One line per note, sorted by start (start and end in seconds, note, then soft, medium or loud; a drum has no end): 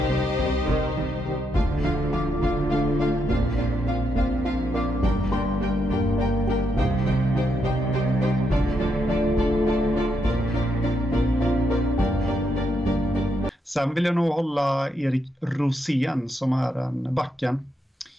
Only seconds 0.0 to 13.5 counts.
0.00 1.54 C2 medium
0.00 1.32 D#4 medium
0.00 1.36 G4 medium
0.00 1.32 C5 medium
0.00 1.26 D#5 medium
0.00 1.57 G6 medium
0.10 0.18 C2 soft
0.10 0.18 C3 soft
0.10 0.18 G3 soft
0.10 0.27 C4 medium
0.39 0.47 C2 soft
0.39 0.47 C3 soft
0.39 0.49 D#3 medium
0.39 0.50 G3 medium
0.39 0.57 C4 medium
0.39 0.47 C4 soft
0.39 0.50 C4 medium
0.39 0.50 G4 medium
0.39 taiko low medium
0.68 0.76 C2 medium
0.68 0.85 C3 medium
0.68 0.76 C3 medium
0.68 0.95 D#3 medium
0.68 taiko medium
0.97 1.05 C2 soft
0.97 1.05 C3 medium
0.97 1.15 D#3 medium
0.97 1.05 G3 soft
1.25 1.37 D#3 soft
1.25 1.36 G3 medium
1.25 1.36 C4 soft
1.25 1.36 G4 medium
1.54 3.30 D1 medium
1.54 2.32 D2 medium
1.54 1.73 D3 medium
1.54 2.32 D3 medium
1.54 3.24 A3 medium
1.54 1.63 A3 soft
1.54 1.64 D4 soft
1.54 3.24 F4 medium
1.54 1.63 F4 medium
1.54 1.63 F5 soft
1.54 taiko medium
1.84 2.02 F3 medium
1.84 1.92 A3 soft
1.84 1.92 D4 soft
1.84 1.92 F4 soft
1.84 1.92 F5 soft
2.13 2.31 F3 medium
2.13 2.21 A3 soft
2.13 2.21 D4 soft
2.13 2.21 F4 soft
2.13 2.21 F5 soft
2.13 3.83 D6 soft
2.42 3.19 D2 medium
2.42 2.60 D3 medium
2.42 3.19 D3 soft
2.42 2.50 A3 soft
2.42 2.51 D4 soft
2.42 2.51 F4 soft
2.42 2.51 F5 soft
2.42 taiko medium
2.71 2.89 A3 medium
2.71 2.80 A3 soft
2.71 2.80 D4 soft
2.71 2.79 F4 soft
2.71 2.79 F5 soft
3.00 3.08 A3 soft
3.00 3.17 D4 medium
3.00 3.09 D4 soft
3.00 3.08 F4 soft
3.00 3.08 F5 soft
3.29 5.04 A#1 medium
3.29 4.06 A#1 medium
3.29 4.06 A#2 medium
3.29 3.46 A#3 medium
3.29 4.99 C4 medium
3.29 3.38 C4 soft
3.29 6.73 D4 medium
3.29 3.38 D4 soft
3.29 3.37 F4 soft
3.29 3.37 F5 soft
3.29 taiko medium
3.57 3.66 C4 soft
3.57 3.66 D4 soft
3.57 3.76 D4 soft
3.57 3.66 F4 soft
3.57 3.65 F5 soft
3.87 3.96 C4 soft
3.87 4.04 D4 soft
3.87 3.95 D4 soft
3.87 3.96 F4 soft
3.87 3.95 F5 soft
4.16 4.93 A#1 medium
4.16 4.93 A#2 medium
4.16 4.33 A#3 medium
4.16 4.24 C4 soft
4.16 4.24 D4 soft
4.16 4.25 F4 soft
4.16 4.25 F5 soft
4.16 taiko medium
4.45 4.53 C4 soft
4.45 4.53 D4 soft
4.45 4.62 F4 medium
4.45 4.53 F4 soft
4.45 4.53 F5 soft
4.74 4.82 C4 soft
4.74 4.82 D4 soft
4.74 4.83 F4 soft
4.74 4.92 A#4 medium
4.74 6.44 D5 soft
4.74 4.83 F5 soft
4.74 6.44 D6 soft
5.02 6.78 G1 medium
5.02 5.80 G1 medium
5.02 5.80 G2 medium
5.02 5.20 G3 medium
5.02 6.73 A#3 medium
5.02 5.10 D4 soft
5.02 5.11 G4 soft
5.02 5.12 A#4 soft
5.02 5.12 G5 medium
5.02 taiko medium
5.31 5.49 A#3 medium
5.31 5.39 D4 soft
5.31 5.39 G4 soft
5.31 5.41 A#4 soft
5.31 5.41 G5 soft
5.31 7.02 C6 soft
5.60 5.78 A#3 medium
5.60 5.68 D4 soft
5.60 5.68 G4 soft
5.60 5.70 A#4 soft
5.60 5.70 G5 soft
5.89 6.67 G1 medium
5.89 6.67 G2 medium
5.89 6.07 G3 medium
5.89 5.97 D4 soft
5.89 5.97 G4 medium
5.89 5.99 A#4 soft
5.89 6.00 G5 soft
5.89 taiko medium
6.18 6.36 D4 medium
6.18 6.26 D4 soft
6.18 6.26 G4 soft
6.18 6.28 A#4 soft
6.18 6.28 G5 soft
6.47 6.55 D4 soft
6.47 6.65 G4 soft
6.47 6.55 G4 soft
6.47 6.58 A#4 soft
6.47 6.57 G5 soft
6.76 7.53 C2 medium
6.76 8.51 C2 medium
6.76 6.94 C3 medium
6.76 7.54 C3 medium
6.76 8.47 G3 medium
6.76 6.84 D#4 soft
6.76 8.47 D#4 medium
6.76 6.85 G4 soft
6.76 6.86 C5 medium
6.76 8.47 F5 soft
6.76 6.86 G5 soft
6.76 taiko medium
7.05 7.23 D#3 medium
7.05 7.14 D#4 soft
7.05 7.14 G4 soft
7.05 7.15 C5 soft
7.05 7.15 G5 soft
7.34 7.52 D#3 medium
7.34 7.43 D#4 soft
7.34 7.43 G4 soft
7.34 7.45 C5 soft
7.34 7.44 G5 soft
7.63 8.41 C2 medium
7.63 7.81 C3 medium
7.63 8.41 C3 medium
7.63 7.71 D#4 soft
7.63 7.71 G4 soft
7.63 7.73 C5 soft
7.63 9.34 D#5 soft
7.63 7.72 G5 soft
7.63 taiko medium
7.92 8.10 G3 medium
7.92 8.01 D#4 soft
7.92 8.01 G4 soft
7.92 8.02 C5 soft
7.92 8.01 G5 soft
8.21 8.39 C4 medium
8.21 8.30 D#4 soft
8.21 8.30 G4 medium
8.21 8.29 C5 soft
8.21 8.30 G5 soft
8.50 10.26 D1 medium
8.50 9.27 D2 medium
8.50 8.68 D3 medium
8.50 9.27 D3 medium
8.50 10.08 A3 medium
8.50 8.58 D4 medium
8.50 8.58 F4 soft
8.50 10.08 F4 medium
8.50 8.59 A4 medium
8.50 8.59 D5 medium
8.50 taiko medium
8.79 8.97 F3 medium
8.79 8.87 D4 soft
8.79 8.87 F4 soft
8.79 8.88 A4 soft
8.79 8.88 D5 soft
9.08 9.26 F3 medium
9.08 9.16 D4 soft
9.08 9.16 F4 soft
9.08 9.17 A4 soft
9.08 9.17 D5 soft
9.08 10.79 D5 medium
9.37 10.14 D2 medium
9.37 10.14 D3 medium
9.37 9.55 D3 medium
9.37 9.45 D4 soft
9.37 9.45 F4 medium
9.37 9.46 A4 medium
9.37 9.46 D5 medium
9.37 taiko medium
9.66 9.84 A3 medium
9.66 9.74 D4 soft
9.66 9.74 F4 soft
9.66 9.75 A4 medium
9.66 9.76 D5 soft
9.95 10.03 D4 soft
9.95 10.13 D4 soft
9.95 10.03 F4 medium
9.95 10.04 A4 soft
9.95 10.04 D5 medium
10.24 12.00 A#1 medium
10.24 11.02 A#1 medium
10.24 11.02 A#2 medium
10.24 10.42 A#3 medium
10.24 10.32 C4 medium
10.24 11.95 C4 medium
10.24 13.49 D4 medium
10.24 10.32 F4 medium
10.24 10.33 A#4 medium
10.24 10.33 D5 medium
10.24 taiko medium
10.54 10.62 C4 soft
10.54 10.71 D4 medium
10.54 10.62 F4 soft
10.54 10.63 A#4 soft
10.54 10.63 D5 medium
10.83 10.92 C4 soft
10.83 11.01 D4 soft
10.83 10.91 F4 soft
10.83 10.92 A#4 soft
10.83 10.92 D5 soft
11.11 11.88 A#1 medium
11.11 11.88 A#2 medium
11.11 11.30 A#3 medium
11.11 11.19 C4 medium
11.11 11.19 F4 soft
11.11 11.21 A#4 soft
11.11 11.21 D5 soft
11.11 taiko medium
11.40 11.49 C4 soft
11.40 13.10 F4 soft
11.40 11.59 F4 medium
11.40 11.49 F4 soft
11.40 11.49 A#4 medium
11.40 11.49 D5 soft
11.40 13.10 F5 soft
11.70 11.78 C4 medium
11.70 11.78 F4 medium
11.70 11.87 A#4 soft
11.70 11.78 A#4 soft
11.70 11.78 D5 soft
11.98 13.49 G1 medium
11.98 12.75 G1 medium
11.98 12.75 G2 medium
11.98 12.16 G3 medium
11.98 13.49 A#3 medium
11.98 12.07 D4 medium
11.98 12.07 G4 medium
11.98 12.07 A#4 medium
11.98 12.08 D5 medium
11.98 13.49 G5 soft
11.98 taiko medium
12.27 12.45 A#3 medium
12.27 12.35 D4 soft
12.27 12.35 G4 soft
12.27 12.36 A#4 soft
12.27 12.35 D5 soft
12.56 12.74 A#3 medium
12.56 12.65 D4 soft
12.56 12.65 G4 soft
12.56 12.65 A#4 soft
12.56 12.64 D5 soft
12.85 13.49 G1 medium
12.85 13.49 G2 soft
12.85 13.03 G3 medium
12.85 12.94 D4 soft
12.85 12.94 G4 soft
12.85 12.94 A#4 soft
12.85 12.94 D5 soft
12.85 taiko medium
13.15 13.32 D4 medium
13.15 13.23 D4 soft
13.15 13.23 G4 soft
13.15 13.23 A#4 soft
13.15 13.23 D5 soft
13.43 13.49 D4 soft
13.43 13.49 G4 soft
13.43 13.49 A#4 soft
13.43 13.49 D5 soft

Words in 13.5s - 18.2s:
Sen vill jag nog hålla Erik Rosén som är en backen.